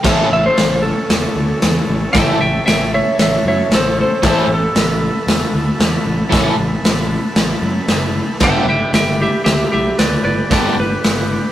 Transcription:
0.04 A1 A2 E3 A3 C#4 E4 A4, kick, snare, crash
0.31 A1 E5
0.46 C5
0.57 A1, snare, open hi-hat
0.82 A4
1.09 E1, snare, open hi-hat
1.35 D2
1.62 E2, snare, open hi-hat
1.89 A1
2.13 A1 A2 E3 A3 C#4 E5 G5, kick, snare, open hi-hat
2.17 A4
2.41 A1 E5 G5
2.66 A1 E5 G5, snare, open hi-hat
2.94 C#5 E5
3.19 A1 C#5 E5, snare, open hi-hat
3.45 F#2 C#5 E5
3.70 A1, snare, open hi-hat
3.74 A4 C5
4.01 A4 C5
4.23 A1 A2 E3 A3 C#4 E4 A4 B4, kick, snare, open hi-hat
4.29 A4 C5
4.48 A1
4.54 A4
4.75 A1, snare, open hi-hat
5.27 E1, snare, open hi-hat
5.53 D2
5.80 E2, snare, open hi-hat
6.06 A1
6.30 A1 A2 E3 A3 C#4 A4, kick, snare, open hi-hat
6.59 A1
6.84 A1, snare, open hi-hat
7.36 A1, snare, open hi-hat
7.62 F#2
7.88 F#1, snare, open hi-hat
8.40 G1 G2 D3 G3 B3 D4 G4 B4 E5, kick, snare, crash
8.44 G5
8.65 G1 E5
8.70 G5
8.93 G1 E5 G5, snare, open hi-hat
9.22 G4 E5
9.44 D2 G4 E5, snare, open hi-hat
9.72 B1 G4 E5
9.98 D2 B4 D5, snare, open hi-hat
10.24 G1 B4 D5
10.51 G1 G2 D3 G3 B3 D4 G4 B4 D5, kick, snare, open hi-hat
10.79 G1 B4
11.04 G1, snare, open hi-hat

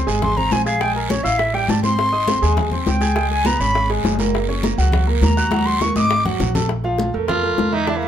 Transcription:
0.07 G#1 G#3 G#4 G#5, high conga, short guiro
0.22 C6, high bongo, high conga, low conga, long guiro
0.37 C4 C5 A#5 C6, high bongo, high conga, low conga
0.51 A#1 G#5, high bongo, low bongo, high conga, short guiro
0.66 G#4 F5 G#5 G#6, high bongo, short guiro
0.80 G#3 G#4 G5 G#5, high bongo, high conga, long guiro
0.95 A#4, high bongo, high conga
1.10 C#4 C#5 C#6, high bongo, high conga, short guiro
1.24 A1 E4 E5 F5 E6, short guiro
1.39 E5, high bongo, high conga, long guiro
1.53 G3 G4 G5, high bongo, high conga
1.68 G#1 A5, high bongo, low bongo, high conga, short guiro
1.83 C4 C5 C6, high bongo, high conga, short guiro
1.98 high bongo, high conga, long guiro
2.12 D#4 D#5 D#6, high bongo, high conga
2.27 C4 C5 C6, high bongo, high conga, short guiro
2.42 D#2 G#3 G#4 G#5, high conga, short guiro
2.57 high bongo, high conga, low conga, long guiro
2.71 C4 C5 C6, high bongo, high conga, low conga
2.86 C#2 G5, high bongo, low bongo, high conga, short guiro
3.01 G#4 G#5 G#6, high bongo, high conga, short guiro
3.15 G#3 G#4 G#5, high bongo, high conga, long guiro
3.30 G#5, high bongo, high conga
3.45 B3 B4 A#5 B5, high bongo, high conga, short guiro
3.59 G#1 C#4 C#5 B5 C#6, short guiro
3.74 high bongo, high conga, long guiro
3.89 G#3 G#4 G#5, high bongo, high conga
4.04 F#1, high bongo, low bongo, high conga, short guiro
4.19 A#3 A#4 A#5, high bongo, high conga, short guiro
4.34 high bongo, high conga, long guiro
4.48 C#4 C#5 C#6, high bongo, high conga
4.63 A#3 A#4 A#5, high bongo, high conga, short guiro
4.78 C#2 F#3 F#4 F#5, high conga, short guiro
4.92 high bongo, high conga, low conga, long guiro
5.07 A#3 A#4 A#5, high bongo, high conga
5.21 D#2 A#5, high bongo, low bongo, high conga, short guiro
5.37 F#4 F#5 F#6, high bongo, short guiro
5.51 F#3 F#4 F#5, high bongo, high conga, long guiro
5.66 C6, high bongo
5.81 A#3 A#4 A#5 C#6, high bongo, high conga, short guiro
5.95 G#1 D#4 D#5 D6 D#6, high conga, short guiro
6.11 high bongo, long guiro
6.25 F#3 F#4 F#5, high bongo, low conga
6.40 A#1, high bongo, low bongo, low conga, short guiro
6.55 A3 A4 A5, high bongo, low conga, short guiro
6.69 high bongo, high conga
6.84 F3 F4 F5, high bongo, high conga
6.98 high bongo, high conga
7.14 F2 A3 A4 A#4, high conga
7.28 A3 F4 A4 A#4, high bongo, high conga, low conga
7.43 A3 A4 A#4, high bongo, high conga
7.58 E2, high bongo, low bongo, high conga
7.72 E3 D#4 E4 E5, high bongo
7.87 E3 D4 E4 E5, high bongo, high conga
7.97 A#3
8.03 high bongo, high conga

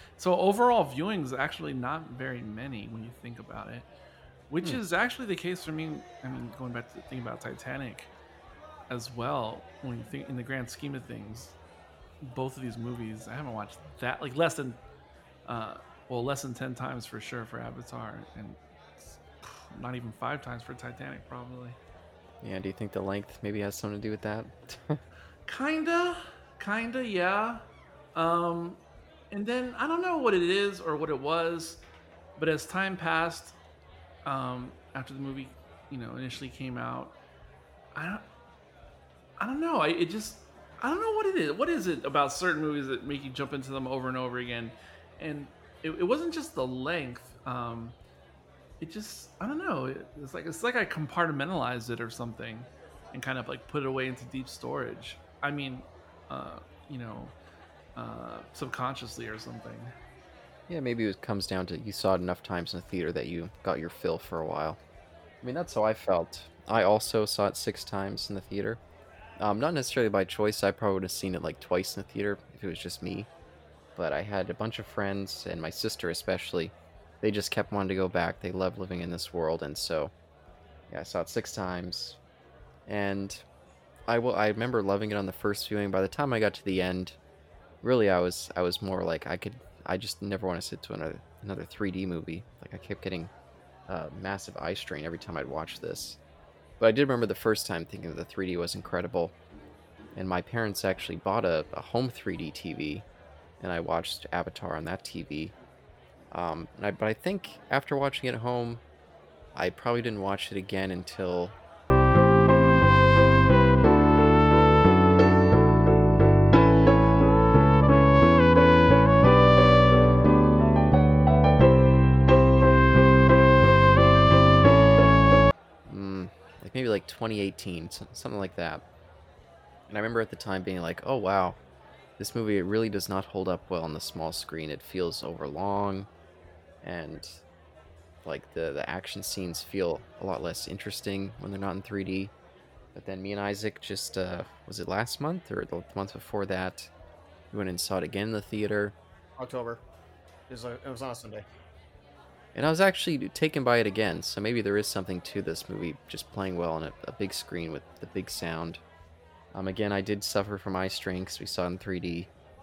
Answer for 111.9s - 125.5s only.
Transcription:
Already playing: C2 C3 C4 E4 G4 C5 D5
112.15 A1 C4 E4 G4 C5
112.48 C4 E4 G4 C5
112.82 G1 C4 E4 G4 C5
113.16 C4 E4 G4 C5
113.49 C2 C4 E4 G4 B4 C5
113.77 B4
113.84 D2 D3 D4 E4 F#4 A4
114.17 D4 E4 F#4 A4
114.51 D4 E4 F#4 B4
114.85 F#2 D4 E4 F#4 A4
115.18 D4 E4 F#4 A4
115.52 A1 D4 E4 F#4 A4
115.86 D4 E4 F#4 A4
116.19 G1 D4 E4 F#4 A4
116.53 A1 A2 C#4 E4 A4 B4
116.87 C#4 E4 A4 C#5
117.20 C#4 E4 A4 B4
117.54 C#2 C#4 E4 A4 B4
117.82 D5
117.88 C#4 E4 A4 B4 C#5
118.22 E2 C#4 E4 A4 B4
118.39 B4
118.56 C#4 E4 A4 B4 C#5
118.89 A1 C#4 E4 A4 C#5
119.06 C#5
119.23 B1 B2 B3 D4 G4 B4 D5
119.57 B3 D4 G4 C#5
119.91 B3 D4 G4 A4
120.24 D2 B3 D4 G4 B4
120.59 E5 A5
120.76 D5 G5
120.92 D2 C#5 F#5
121.27 B4 E5 F#5
121.44 A4 D5 G5
121.59 C2 C3 C4 E4 G4 C5
122.28 C4 E4 G4 C5
122.62 C4 E4 G4 C5
122.95 C2 C4 E4 G4 C5
123.29 C4 E4 G4 C5
123.62 G1 C4 E4 G4 C5
123.97 C4 E4 G4 C5 D5
124.30 G1 C4 E4 G4 C5
124.64 A1 A2 C#4 E4 A4 C#5
124.98 C#4 E4 A4 C#5
125.31 C#4 E4 A4 C#5

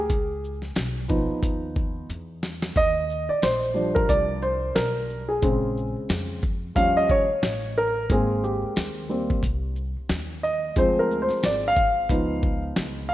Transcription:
Already playing: G#4
0.10 C#2, kick, closed hi-hat
0.44 shaker
0.62 snare
0.76 B1, snare, closed hi-hat
1.08 F3 B3 D#4, kick, closed hi-hat, shaker
1.30 muted upright bass stroke
1.43 D#2, kick, closed hi-hat
1.76 kick, shaker
2.09 E2, closed hi-hat
2.43 snare, shaker
2.62 snare
2.76 D#2 D#5, kick, closed hi-hat
3.10 shaker
3.29 D5, muted upright bass stroke
3.42 A#1 C5, snare, closed hi-hat
3.74 F3 G3 D4, shaker
3.95 A#4, kick
4.09 C2 D5, kick, closed hi-hat
4.42 C5, shaker
4.75 B1 A#4, snare, closed hi-hat
5.10 shaker
5.29 G#4
5.42 A#1 C#3 G#3 C4, kick, closed hi-hat
5.77 shaker
5.96 muted upright bass stroke
6.09 F2, snare, closed hi-hat
6.43 kick, shaker
6.75 D#2 F3 G3 C#4 F5, kick, closed hi-hat
6.97 D#5
7.09 C#5, kick, shaker
7.29 muted upright bass stroke
7.42 A1, snare, closed hi-hat
7.77 A#4, shaker
8.09 G#1 G#3 A#3 C4 G#4, kick, closed hi-hat
8.44 G4, shaker
8.63 muted upright bass stroke
8.76 D#2, snare, closed hi-hat
9.09 G3 A#3 C4, shaker
9.30 kick
9.43 C2, kick, closed hi-hat
9.76 shaker
9.96 muted upright bass stroke
10.09 D#2, snare, closed hi-hat
10.43 D#5, shaker
10.76 D2 F3 G#3 C4 C5, kick, closed hi-hat
10.99 A#4
11.11 shaker
11.22 C5
11.29 muted upright bass stroke, snare
11.43 G#1 D5, snare, closed hi-hat
11.68 F5
11.76 kick, closed hi-hat, shaker
12.09 C#2 F3 B3 D#4, kick, closed hi-hat
12.43 kick, shaker
12.76 C#2, snare, closed hi-hat
13.09 F5, shaker

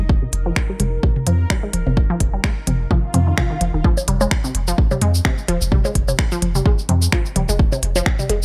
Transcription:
Already playing: D#4 D#5
0.00 F1
0.09 A#4, kick
0.23 C3
0.33 F1, closed hi-hat
0.46 F3
0.56 finger snap, kick
0.70 G3
0.80 F1 G#3, closed hi-hat, high tom
1.03 C3, kick
1.16 high tom
1.27 F2 F3, closed hi-hat
1.50 G3, finger snap, kick
1.63 G#3
1.73 D#1, closed hi-hat, low conga
1.87 F1 C3, high tom
1.97 kick
2.10 F3
2.20 F1, kick, closed hi-hat
2.33 G3
2.44 G#3, finger snap, kick
2.67 F1 C3, closed hi-hat, high tom, low conga
2.91 F3, kick, high tom, swell
3.14 F2 C4, closed hi-hat, high tom, low conga
3.27 D#3
3.38 F3, finger snap, kick, high tom
3.51 D#3
3.61 F1, closed hi-hat, low conga
3.74 D#1 D#3
3.84 F3, kick
3.97 high bongo, shaker
4.08 F1 G3, closed hi-hat, high tom
4.21 G#3, high bongo, shaker
4.31 finger snap, kick
4.44 C3, shaker
4.55 F1, closed hi-hat
4.68 F3, shaker
4.78 kick
4.91 G3, high tom, high bongo, shaker
5.02 F2 G#3, closed hi-hat
5.15 shaker
5.25 C3, finger snap, kick
5.38 shaker
5.48 D#1 F3, closed hi-hat, low conga
5.61 F1, shaker
5.72 G3, kick, high tom
5.85 G#3, high bongo, shaker
5.95 F1, kick, closed hi-hat
6.08 C3, high bongo, shaker
6.19 finger snap, kick
6.32 F3, shaker
6.42 F1, closed hi-hat, low conga
6.55 G3, high tom, shaker
6.66 G#3, kick
6.79 shaker
6.89 F2 C3, closed hi-hat, low conga
7.02 shaker
7.12 F3, finger snap, kick
7.26 shaker
7.36 D#1 G3, closed hi-hat, high tom, low conga
7.49 F1 G#3, shaker
7.59 kick
7.72 C3, high bongo, shaker
7.83 F1, closed hi-hat
7.96 F3, high bongo, shaker
8.06 finger snap, kick
8.19 G3, high tom, shaker
8.29 F1 G#3, closed hi-hat

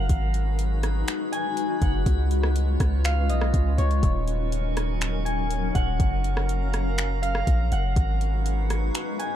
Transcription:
Already playing: F#5
0.09 G#1 G#3 D#4 F#4 G#4 B4 F#5 B5, kick, closed hi-hat
0.34 closed hi-hat
0.59 closed hi-hat
0.83 cross-stick, closed hi-hat
1.08 finger snap, closed hi-hat
1.32 G#5, closed hi-hat
1.57 closed hi-hat
1.82 F#1 F#5, kick, closed hi-hat
2.06 C#2 C#4 F4 C#5, kick, closed hi-hat
2.31 closed hi-hat
2.43 cross-stick
2.56 closed hi-hat
2.80 C#2, kick, cross-stick, closed hi-hat
3.05 F5, finger snap, closed hi-hat
3.29 B1 D#5, closed hi-hat
3.41 cross-stick
3.54 C#2, kick, closed hi-hat
3.78 C#2 C#5, closed hi-hat
3.91 closed hi-hat
4.03 D#1 F#3 D#4 F#4 A#4 D#5 C#6, kick, closed hi-hat
4.28 closed hi-hat
4.52 closed hi-hat
4.77 cross-stick, closed hi-hat
5.01 finger snap, closed hi-hat
5.25 G#5, closed hi-hat
5.50 closed hi-hat
5.75 D#1 F#5, kick, closed hi-hat
6.00 F#1 F#4 F5 A#5, kick, closed hi-hat
6.24 closed hi-hat
6.37 cross-stick
6.49 closed hi-hat
6.74 cross-stick, closed hi-hat
6.98 finger snap, closed hi-hat
7.22 F5, closed hi-hat
7.35 cross-stick
7.47 A#1, kick, closed hi-hat
7.72 F#1 F#5, closed hi-hat
7.96 G#1 G#3 D#4 F#4 G#4 B4 F#5 B5, kick, closed hi-hat
8.21 closed hi-hat
8.46 closed hi-hat
8.70 cross-stick, closed hi-hat
8.95 finger snap, closed hi-hat
9.19 G#5, closed hi-hat

